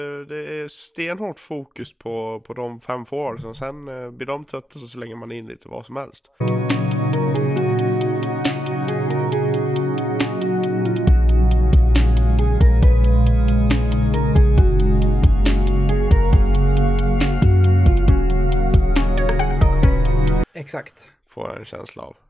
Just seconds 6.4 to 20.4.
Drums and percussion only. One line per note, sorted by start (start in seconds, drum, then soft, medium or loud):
6.48 closed hi-hat medium
6.70 snare loud
6.70 closed hi-hat medium
6.91 closed hi-hat medium
7.13 closed hi-hat medium
7.35 closed hi-hat medium
7.57 closed hi-hat medium
7.79 closed hi-hat medium
8.01 closed hi-hat medium
8.23 closed hi-hat medium
8.45 snare loud
8.45 closed hi-hat medium
8.66 closed hi-hat medium
8.88 closed hi-hat medium
9.10 closed hi-hat medium
9.32 closed hi-hat medium
9.54 closed hi-hat medium
9.76 closed hi-hat medium
9.98 closed hi-hat medium
10.20 snare loud
10.20 closed hi-hat medium
10.42 closed hi-hat medium
10.63 closed hi-hat medium
10.85 closed hi-hat medium
10.96 closed hi-hat medium
11.07 kick loud
11.07 closed hi-hat medium
11.29 closed hi-hat medium
11.51 closed hi-hat medium
11.73 kick medium
11.73 closed hi-hat medium
11.95 snare loud
11.95 closed hi-hat medium
12.17 closed hi-hat medium
12.39 closed hi-hat medium
12.61 kick medium
12.61 closed hi-hat medium
12.83 kick loud
12.83 closed hi-hat medium
13.04 closed hi-hat medium
13.27 closed hi-hat medium
13.48 closed hi-hat medium
13.70 snare loud
13.70 closed hi-hat medium
13.92 closed hi-hat medium
14.14 closed hi-hat medium
14.36 kick loud
14.36 closed hi-hat medium
14.58 kick loud
14.58 closed hi-hat medium
14.80 closed hi-hat medium
15.02 closed hi-hat medium
15.23 kick medium
15.23 closed hi-hat medium
15.45 snare loud
15.45 closed hi-hat medium
15.67 closed hi-hat medium
15.89 closed hi-hat medium
16.11 kick medium
16.11 closed hi-hat medium
16.33 kick loud
16.33 closed hi-hat medium
16.55 closed hi-hat medium
16.77 closed hi-hat medium
16.99 closed hi-hat medium
17.20 snare loud
17.20 closed hi-hat medium
17.42 kick medium
17.42 closed hi-hat medium
17.64 closed hi-hat medium
17.86 kick medium
17.86 closed hi-hat medium
17.97 closed hi-hat medium
18.08 kick loud
18.08 closed hi-hat medium
18.30 closed hi-hat medium
18.52 closed hi-hat medium
18.74 kick medium
18.74 closed hi-hat medium
18.96 snare loud
18.96 closed hi-hat medium
19.17 closed hi-hat medium
19.29 cross-stick loud
19.39 closed hi-hat medium
19.61 kick medium
19.61 closed hi-hat medium
19.83 kick loud
19.83 closed hi-hat medium
20.05 closed hi-hat medium
20.27 closed hi-hat medium